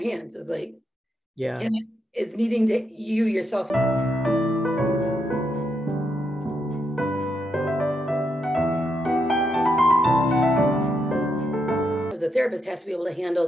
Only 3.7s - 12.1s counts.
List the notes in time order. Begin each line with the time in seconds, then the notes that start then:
3.74 C2 E5
4.25 E3 A3 E4 D5
4.65 B4
4.77 C#2 E3 A3 G4 C#5
5.30 D2 B4
5.86 D3 G3 G4
6.45 D2 D3 A3 F#4
6.98 G2 B4
7.54 D3 B3 G4 C5
7.67 E5
7.80 D5
8.08 D3 B3 G4 E5
8.43 F#5
8.55 E2 E5
9.05 E3 B3 G4 F#5
9.30 G5
9.54 E3 B3 G4 A5
9.65 B5
9.78 C6
9.90 B5
10.04 C2 E3 C4 E4 A5
10.31 F#5
10.42 E5
10.57 D2 G3 B3 D4 D5
11.11 D2 F#3 A3 D4 C5
11.53 A4
11.68 G2 A4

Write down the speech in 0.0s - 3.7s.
hands, is like, yeah and it's needing to you yourself